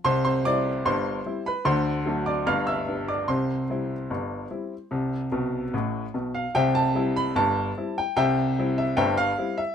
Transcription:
X:1
M:2/4
L:1/16
Q:1/4=74
K:C
V:1 name="Upright piano"
[cc'] [cc'] [dd']2 [cc']3 [Bb] | [cc']3 [dd'] [ff'] [ee']2 [dd'] | [cc']8- | [cc']6 z f |
[ceg] a2 b a3 g | [ceg]3 e [ceg] f2 e |]
V:2 name="Upright piano" clef=bass
[C,,C,]2 [G,CE]2 [G,,,G,,]2 [G,CE]2 | [D,,D,]2 [^F,A,D]2 [G,,,G,,]2 [G,B,D]2 | [C,,C,]2 [G,CE]2 [G,,,G,,]2 [G,CE]2 | [C,,C,]2 [B,,,B,,]2 [A,,,A,,]2 [B,,,B,,]2 |
[C,,C,]2 [G,CE]2 [G,,,G,,]2 [G,CE]2 | [C,,C,]2 [G,CE]2 [G,,,G,,]2 [G,CE]2 |]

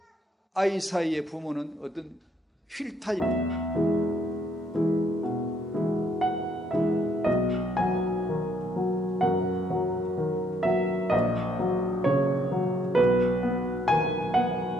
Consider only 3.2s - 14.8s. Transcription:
X:1
M:4/4
L:1/8
Q:1/4=63
K:E
V:1 name="Upright piano"
e6 f e | [K:B] d g3 f3 e | d2 c2 B2 g f |]
V:2 name="Upright piano" clef=bass
E,, [E,G,E]2 [E,G,E] B,, [E,G,E]2 [E,G,E] | [K:B] B,,, F, D, F, F,, F, D, F, | A,,, F, C, F, B,,, B, D, B, |]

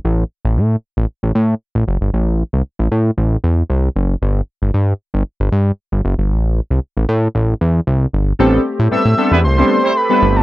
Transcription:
X:1
M:4/4
L:1/16
Q:1/4=115
K:Ador
V:1 name="Analog synth lead"
z16 | z16 | z16 | z16 |
z4 e'4 c'4 b3 a |]
V:2 name="Horn section"
z16 | z16 | z16 | z16 |
z6 z [G,B,EB] z [G,CEc] z [G,CEc] z [G,B,EB]3 |]
V:3 name="Analog polysynth"
z16 | z16 | z16 | z16 |
[G,B,CDA]2 z2 [G,B,CDA] z [G,B,CDA] z2 [G,B,CDA]2 z2 [G,B,CDA] z2 |]
V:4 name="Analog synth pad"
z16 | z16 | z16 | z16 |
[A,CG]16 |]
V:5 name="Analog synth bass" clef=bass
A,,,2 z A,,, A,,2 z A,,, z A,,, A,,2 z A,,, F,,, G,,, | A,,,3 C,, z A,,, A,,2 A,,,2 E,,2 C,,2 F,,,2 | G,,,2 z G,,, G,,2 z G,,, z G,,, G,,2 z G,,, F,,, G,,, | A,,,3 C,, z A,,, A,,2 A,,,2 E,,2 C,,2 G,,,2 |
A,,,2 z A,, A,, A,, z E,, C,,2 z4 G,,,2 |]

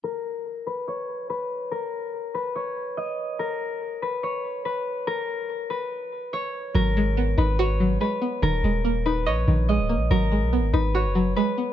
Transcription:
X:1
M:4/4
L:1/16
Q:1/4=143
K:G#m
V:1 name="Harp"
A6 B2 c4 B4 | A6 B2 c4 d4 | A6 B2 c4 B4 | A6 B6 c2 z2 |
A6 B2 c4 B4 | A6 B2 c4 d4 | A6 B2 c4 B4 |]
V:2 name="Synth pluck"
z16 | z16 | z16 | z16 |
F,2 G,2 B,2 D2 F2 F,2 G,2 B,2 | D,2 G,2 A,2 D2 d2 D,2 G,2 A,2 | F,2 G,2 B,2 D2 F2 F,2 G,2 B,2 |]
V:3 name="808-style bass" clef=bass
z16 | z16 | z16 | z16 |
G,,,6 G,,,6 z4 | D,,,2 D,,,6 A,,,2 A,,,3 C,,,3/2 A,,,3/2 | G,,,3 B,,,3/2 G,,,3/2 G,,,3 F,,,3 z4 |]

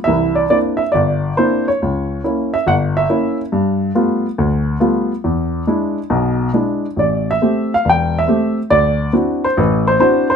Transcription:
X:1
M:4/4
L:1/8
Q:"Swing" 1/4=139
K:Gmix
V:1 name="Grand piano"
e d d e d2 c ^c- | ^c2 z e ^f e2 z | z8 | z8 |
d e2 f g e2 z | d2 z c B c c c |]
V:2 name="Grand piano"
[C,,E,]2 [_B,CDE] z G,,,2 [B,CDE] z | ^C,,2 [^A,^CE] z G,,,2 [A,CE] z | G,,2 [G,A,B,F] z D,,2 [G,A,B,F] z | E,,2 [^G,DE] z [B,,,B,,]2 [G,DE] z |
A,,,2 [A,CG] z E,,,2 [A,CG] z | D,,2 [CDE^F] z A,,,2 [CDEF] z |]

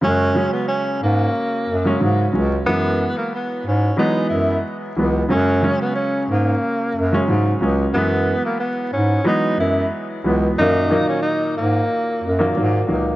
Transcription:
X:1
M:4/4
L:1/16
Q:"Swing 16ths" 1/4=91
K:F#mix
V:1 name="Tenor saxophone"
C3 B, C2 A,6 z4 | B,3 A, B,2 C2 D2 E2 z4 | C3 B, C2 A,6 z4 | B,3 A, B,2 C2 D2 E2 z4 |
D3 C D2 A,6 z4 |]
V:2 name="Upright piano" clef=bass
[C,F,G,C]2 [C,F,G,C]8 z [C,F,G,C] [C,F,G,C]2 [C,F,G,C]2 | [E,F,G,B,]6- [E,F,G,B,] z [E,F,G,B,]6 [E,F,G,B,]2 | [C,F,G,C]2 [C,F,G,C]8 z [C,F,G,C] [C,F,G,C]2 [C,F,G,C]2 | [E,F,G,B,]6- [E,F,G,B,] z [E,F,G,B,]6 [E,F,G,B,]2 |
[A,,D,F,A,]2 [A,,D,F,A,]8 z [A,,D,F,A,] [A,,D,F,A,]2 [A,,D,F,A,]2 |]
V:3 name="Bass clarinet" clef=bass
F,,3 z3 G,,2 z2 F,,2 G,,2 C,,2 | F,,3 z3 G,,2 z2 F,,2 z2 C,,2 | F,,3 z3 G,,2 z2 F,,2 G,,2 C,,2 | F,,3 z3 G,,2 z2 F,,2 z2 C,,2 |
F,,3 z3 G,,2 z2 F,,2 G,,2 C,,2 |]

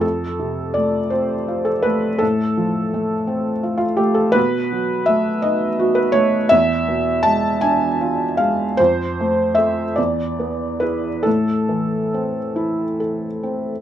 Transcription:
X:1
M:12/8
L:1/16
Q:3/8=55
K:Flyd
V:1 name="Felt piano"
A4 d2 c3 A B2 A8- A F G A | B4 e2 ^d3 B ^c2 e4 a2 ^g4 f2 | c4 e2 d4 B2 A8- A2 z2 |]
V:2 name="Felt piano"
F,,2 C,2 A,2 C2 F2 A,2 A,,2 F,2 A,2 C2 F2 A,2 | B,,2 ^F,2 A,2 ^D2 ^F2 A,2 E,,2 B,,2 ^G,2 =D2 =F2 G,2 | F,,2 A,2 [CA]2 E,,2 B,2 [E^G]2 A,,2 E,2 C2 E2 A2 C2 |]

